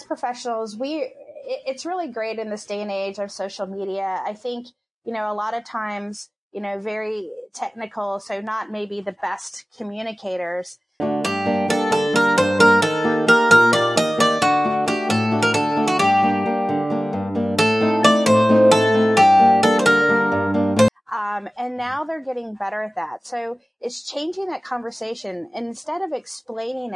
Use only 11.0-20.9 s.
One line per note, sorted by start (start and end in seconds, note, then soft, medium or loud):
11.00 11.22 D3 medium
11.00 11.19 A3 soft
11.00 11.19 D4 soft
11.00 11.19 F#4 soft
11.24 11.68 G2 medium
11.24 11.66 G4 medium
11.46 11.67 G3 soft
11.46 11.67 A#3 soft
11.46 11.68 D4 medium
11.68 12.05 G3 soft
11.68 12.05 A#3 soft
11.68 12.05 D4 soft
11.68 11.90 A4 medium
11.91 12.35 D3 medium
11.91 12.13 A4 medium
12.13 12.50 G3 soft
12.13 12.50 A#3 soft
12.13 12.50 D4 soft
12.13 12.36 A#4 medium
12.37 12.81 G2 medium
12.37 12.60 C5 medium
12.59 12.77 G3 soft
12.59 12.78 A#3 soft
12.59 12.78 D4 medium
12.59 12.81 A#4 medium
12.82 13.26 D#3 medium
12.82 13.24 A4 medium
13.04 13.25 A#3 soft
13.04 13.26 D#4 soft
13.04 13.26 G4 medium
13.27 13.63 A#3 medium
13.27 13.64 D#4 soft
13.27 13.64 G4 medium
13.27 13.50 A#4 medium
13.50 13.94 A#2 medium
13.50 13.72 A#4 medium
13.73 14.10 A#3 soft
13.73 14.10 D#4 soft
13.73 14.10 G4 medium
13.73 13.96 D5 medium
13.96 14.40 D#3 medium
13.96 14.18 D#5 loud
14.18 14.36 A#3 soft
14.18 14.36 D#4 soft
14.18 14.36 G4 medium
14.18 14.40 D5 medium
14.41 14.85 D3 medium
14.41 14.84 F#4 medium
14.64 14.85 A3 medium
14.64 14.86 D4 soft
14.64 14.86 F#4 medium
14.86 15.23 A3 medium
14.86 15.23 D4 soft
14.86 15.23 F#4 medium
14.86 15.08 G4 medium
15.09 15.53 A2 medium
15.09 15.41 A4 medium
15.31 15.68 A3 soft
15.31 15.68 D4 soft
15.31 15.68 F#4 medium
15.42 15.54 A#4 medium
15.54 15.98 D3 medium
15.54 15.86 A4 medium
15.76 15.95 A3 soft
15.76 15.95 D4 soft
15.76 15.95 F#4 medium
15.88 15.99 F#4 medium
15.99 16.44 G2 medium
15.99 17.09 G4 medium
16.22 16.44 G3 soft
16.22 16.44 A#3 soft
16.22 16.45 D4 medium
16.46 16.82 G3 soft
16.46 16.82 A#3 soft
16.46 16.82 D4 soft
16.69 17.12 D3 medium
16.90 17.27 G3 soft
16.90 17.27 A#3 soft
16.90 17.27 D4 medium
17.13 17.57 G2 medium
17.35 17.54 G3 soft
17.35 17.54 A#3 soft
17.35 17.54 D4 soft
17.59 18.03 A2 medium
17.59 18.01 A4 loud
17.80 18.02 A3 medium
17.80 18.02 C4 soft
17.80 18.03 D#4 medium
18.03 18.40 A3 medium
18.03 18.40 C4 soft
18.03 18.40 D#4 medium
18.03 18.25 D5 medium
18.26 18.71 A2 medium
18.26 18.71 C5 medium
18.49 18.86 A3 soft
18.49 18.86 C4 soft
18.49 18.86 D#4 medium
18.72 19.16 A2 medium
18.72 19.19 A4 loud
18.94 19.13 A3 soft
18.94 19.13 C4 soft
18.94 19.13 D#4 medium
19.17 19.61 G2 medium
19.17 19.59 G4 medium
19.39 19.61 G3 soft
19.39 19.62 A#3 soft
19.39 19.62 D4 medium
19.63 19.99 G3 medium
19.63 19.99 A#3 soft
19.63 19.99 D4 medium
19.63 19.79 A4 medium
19.79 19.85 C5 medium
19.85 20.29 D3 medium
19.85 20.50 A#4 medium
20.09 20.45 G3 soft
20.09 20.45 A#3 soft
20.09 20.45 D4 medium
20.32 20.75 G2 medium
20.54 20.72 G3 medium
20.54 20.72 A#3 soft
20.54 20.72 D4 medium
20.76 20.88 A2 medium
20.76 20.88 C5 loud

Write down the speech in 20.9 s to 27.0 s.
Um, and now they're getting better at that. So it's changing that conversation. Instead of explaining